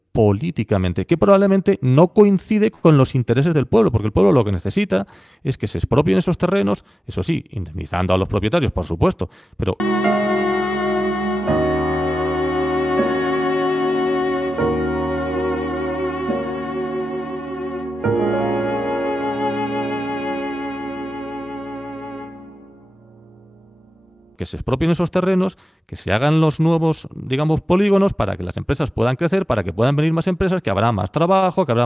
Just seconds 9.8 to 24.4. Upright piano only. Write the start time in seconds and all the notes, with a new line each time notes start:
Already playing: C2 F#5
10.04 G#3 F#4 D#5 F5
11.47 D#2 D#5
12.98 A#3 F#4 C#5
14.58 D#2 A#4
16.28 A#3 F#4 C#5
18.04 A#1 A#4
18.12 A#2
18.19 G#3
18.26 F4
18.33 C#5
18.40 F5